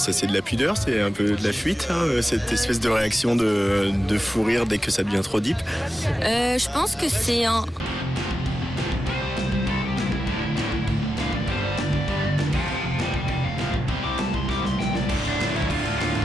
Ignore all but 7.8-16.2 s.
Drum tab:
CC |x---x---x---x---|x---x---x---x---|x---x---x---x---|x---x---x---x-x-|
SD |----o-------o---|----o-------o---|----o-------o---|----o-------o---|
BD |------o-o-----o-|o-----o-o-----o-|o-----o-o-----o-|o-----o-o-----o-|

CC |x---x---x---x---|x---x-----------|x-x-x-x-x-x-x-x-|
SD |----o-------o---|----o---o-o-o-o-|----o-------o---|
BD |------o-o-----o-|o-----o-o-------|o------oo-------|